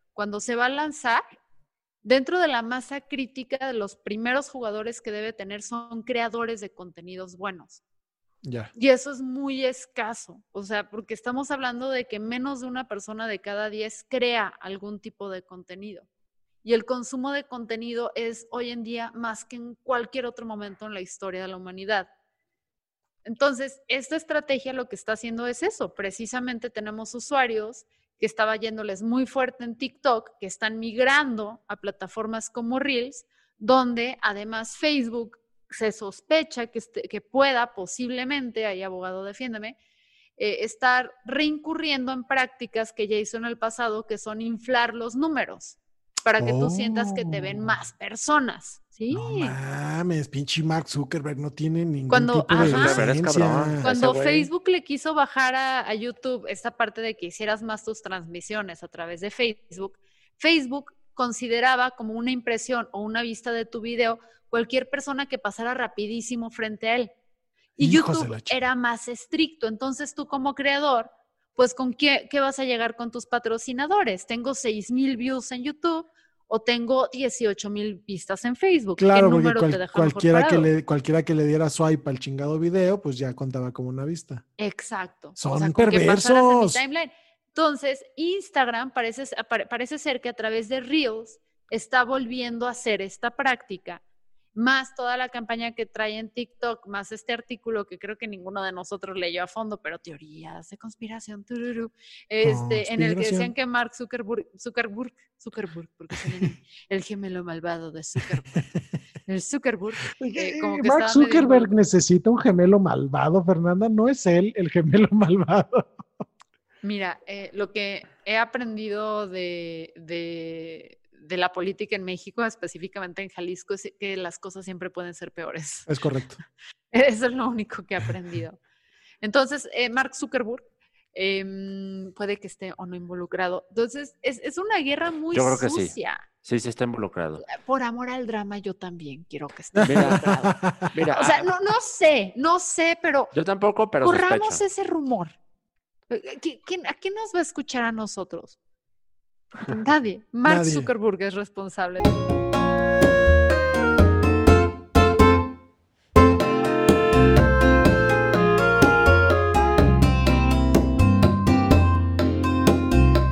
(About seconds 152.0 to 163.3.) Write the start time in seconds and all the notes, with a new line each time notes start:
152.05 A#1 G#3 C#4 F4 C#5, high bongo, low bongo, high conga
152.28 C#4 F4, high conga
152.52 F3 A#3 C#4 F4 C#5, high bongo, high conga
152.78 high conga
153.01 F3 A#3 C#4 F4 A#4, high bongo, high conga
153.26 D#2, high conga
153.49 D#4 C5, muted steel-string acoustic guitar stroke, high bongo, high conga
153.74 A#3 D#4 F#4 A#4, high conga
153.83 A#4
153.98 F2 D#3 A#3 D#4 F#4 G#4, high bongo, low bongo, high conga
154.22 A#3 D#4 F#4 A4 C5, high conga
154.47 F2 A3 C4 F4 A4 C5, low bongo, high conga
154.95 F2 A3 C4 F4 A4 C5, low bongo, high conga
155.19 F2 A3 C4 F4 A4 C5, low bongo, high conga
156.16 F2 A3 C4 F4 A4 C5, low bongo, high conga
156.40 C3 D#3 A3 C4 F4 A4, high bongo, high conga
156.65 D#4, high conga
156.89 high bongo, high conga
157.12 C2 D#3 A3 C4 F4 C5, high conga
157.37 A4 C5, muted steel-string acoustic guitar stroke, high bongo, high conga, low conga
157.61 D#3 A3 C4 F4, high conga
157.85 A#1 D#3 A3 C4 F4 A4 C5, high bongo, low bongo, high conga
158.09 G#4, high conga
158.33 F3 G#3 C#4 F4 G#4, high bongo, high conga
158.58 F4 A#4 C#5, high conga
158.82 G#4, high bongo, high conga
159.05 F2 G#3 C#4 F4 C#5, high bongo, high conga
159.30 F4 G#4, muted steel-string acoustic guitar stroke, high bongo, high conga
159.54 C#2 G#3 C#4 F4 G#4, high bongo, high conga
159.78 C2 F3 G#3 C#4 F4, high bongo, low bongo, high conga
160.02 C4, high bongo, high conga
160.26 C3 E3 A#3 C4 E4, high bongo, high conga
160.50 E4, high conga
160.75 high bongo, high conga
160.98 G2 E3 A#3 C4 E4 C5, high conga
161.23 muted steel-string acoustic guitar stroke, high bongo, high conga, low conga
161.47 E3 A#3 C4 E4 G4, high conga, low conga
161.71 F2 E3 A#3 C4 E4 C5, high bongo, low bongo, high conga
161.95 high conga
162.19 C3 D#3 A3 C4 F4, high bongo, high conga
162.43 C5, high conga
162.67 F4, high bongo, high conga
162.91 C2 D#3 A3 C4 F4 C5, high bongo, high conga
163.15 muted steel-string acoustic guitar stroke, high bongo, high conga